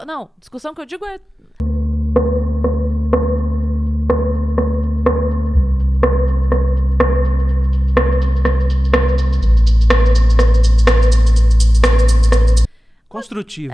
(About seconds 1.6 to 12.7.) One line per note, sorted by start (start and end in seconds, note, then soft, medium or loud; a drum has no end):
1.60 5.53 D2 medium
1.68 shaker soft
1.83 shaker soft
1.92 shaker medium
2.07 shaker soft
2.16 cross-stick loud
2.16 shaker soft
2.31 shaker soft
2.41 shaker medium
2.55 shaker soft
2.64 cross-stick medium
2.64 shaker soft
2.80 shaker soft
2.89 shaker medium
3.04 shaker soft
3.13 cross-stick loud
3.13 shaker medium
3.28 shaker soft
3.38 shaker medium
3.52 shaker soft
3.62 shaker medium
3.76 shaker soft
3.86 shaker medium
4.01 shaker soft
4.10 cross-stick medium
4.10 shaker soft
4.25 shaker soft
4.34 shaker medium
4.49 shaker soft
4.58 cross-stick medium
4.58 shaker soft
4.73 shaker soft
4.83 shaker medium
4.97 shaker soft
5.06 cross-stick medium
5.06 shaker soft
5.21 shaker soft
5.31 shaker medium
5.45 shaker soft
5.55 9.40 C2 medium
5.55 shaker soft
5.70 shaker soft
5.80 shaker medium
5.94 shaker soft
6.03 cross-stick medium
6.03 shaker soft
6.18 shaker soft
6.28 shaker medium
6.43 shaker soft
6.52 cross-stick medium
6.52 shaker soft
6.67 shaker soft
6.76 shaker medium
6.91 shaker soft
7.00 cross-stick loud
7.00 shaker soft
7.15 shaker soft
7.25 shaker medium
7.39 shaker soft
7.49 shaker soft
7.64 shaker soft
7.73 shaker medium
7.88 shaker soft
7.97 cross-stick medium
7.97 shaker soft
8.12 shaker soft
8.22 shaker medium
8.36 shaker soft
8.45 cross-stick medium
8.45 shaker soft
8.60 shaker soft
8.70 shaker medium
8.85 shaker soft
8.94 cross-stick medium
8.94 shaker soft
9.08 shaker soft
9.18 shaker medium
9.33 shaker soft
9.42 12.65 A1 medium
9.42 shaker soft
9.57 shaker soft
9.67 shaker medium
9.81 shaker soft
9.90 cross-stick loud
9.90 shaker soft
10.06 shaker soft
10.15 shaker medium
10.30 shaker soft
10.39 cross-stick medium
10.39 shaker soft
10.54 shaker soft
10.64 shaker medium
10.78 shaker soft
10.87 cross-stick loud
10.87 shaker soft
11.02 shaker soft
11.12 shaker medium
11.27 shaker soft
11.36 shaker soft
11.51 shaker soft
11.60 shaker medium
11.75 shaker soft
11.84 cross-stick loud
11.84 shaker soft
11.99 shaker soft
12.09 shaker medium
12.23 shaker soft
12.32 cross-stick medium
12.32 shaker soft
12.47 shaker soft
12.57 shaker medium